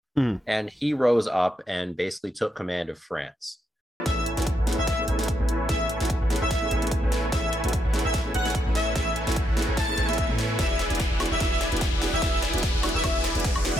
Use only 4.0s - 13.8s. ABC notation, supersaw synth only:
X:1
M:4/4
L:1/16
Q:"Swing 16ths" 1/4=147
K:A
V:1 name="Supersaw synth"
[EABcg]3 [EABcg]2 [EABcf]2 [EABcg]3 [EABcg]3 [EABcg]3 | [EABcg]3 [EABcg]2 [EABcf]2 [EABcg]3 [EABcg]3 [EABcg]3 | [EABcg]3 [EABcg]2 [EABcf]2 [EABcg]3 [EABcg]3 [EABcg]3 | [EABcg]3 [EABcg]2 [EABcf]2 [EABcg]3 [EABcg]3 [EABcg]3 |
[EGBdg]3 [EGBdg]2 [EGBdf]2 [EGBdg] [EGBdg]3 [EGBdg]2 [EGBdf]2 [EGBdg] | [EGBdg]3 [EGBdg]2 [EGBdf]2 [EGBdg] [EGBdg]3 [EGBdg]2 [EGBdf]2 z |]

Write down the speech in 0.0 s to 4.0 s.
Mm. and he rose up and basically took command of France.